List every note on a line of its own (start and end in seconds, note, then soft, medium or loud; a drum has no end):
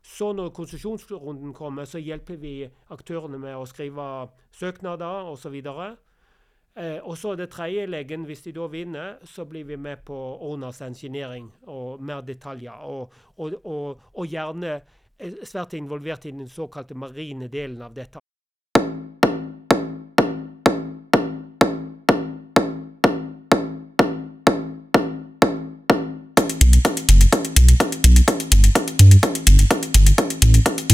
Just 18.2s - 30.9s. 18.75 kick loud
19.23 kick loud
19.71 kick loud
20.18 kick loud
20.66 kick loud
21.13 kick loud
21.61 kick loud
22.09 kick loud
22.56 kick loud
23.04 kick loud
23.52 kick loud
23.99 kick loud
24.47 kick loud
24.94 kick loud
25.42 kick loud
25.90 kick loud
26.37 kick loud
26.37 closed hi-hat soft
26.49 closed hi-hat soft
26.61 26.78 B1 loud
26.61 closed hi-hat medium
26.73 closed hi-hat soft
26.85 kick loud
26.85 closed hi-hat soft
26.97 closed hi-hat soft
27.09 27.25 F#1 medium
27.09 closed hi-hat medium
27.21 closed hi-hat soft
27.32 kick loud
27.32 closed hi-hat soft
27.45 closed hi-hat soft
27.56 27.73 B1 medium
27.56 closed hi-hat medium
27.68 closed hi-hat soft
27.80 kick loud
27.80 closed hi-hat soft
27.92 closed hi-hat soft
28.04 28.21 B1 medium
28.04 closed hi-hat medium
28.16 closed hi-hat soft
28.28 kick loud
28.28 closed hi-hat soft
28.40 closed hi-hat soft
28.52 28.68 G1 loud
28.52 closed hi-hat medium
28.64 closed hi-hat soft
28.75 kick loud
28.75 closed hi-hat soft
28.88 closed hi-hat soft
28.99 29.16 G2 medium
28.99 closed hi-hat medium
29.11 closed hi-hat soft
29.23 kick loud
29.23 closed hi-hat soft
29.35 closed hi-hat soft
29.47 29.64 G1 medium
29.47 closed hi-hat medium
29.59 closed hi-hat medium
29.71 kick loud
29.71 closed hi-hat soft
29.83 closed hi-hat soft
29.94 30.11 G1 medium
29.94 closed hi-hat medium
30.06 closed hi-hat medium
30.18 kick loud
30.18 closed hi-hat medium
30.30 closed hi-hat soft
30.42 30.59 A1 loud
30.42 closed hi-hat medium
30.54 closed hi-hat medium
30.66 kick loud
30.66 closed hi-hat medium
30.78 closed hi-hat soft
30.90 30.94 A2 medium
30.90 closed hi-hat medium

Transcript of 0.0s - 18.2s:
Så når konsesjonsrunden kommer, så hjelper vi aktørene med å skrive søknader osv. Eh, og så det tredje leggen, hvis de da vinner, så blir vi med på owners engineering og mer detaljer. Og, og, og, og gjerne eh, svært involvert i den såkalte marine delen av dette.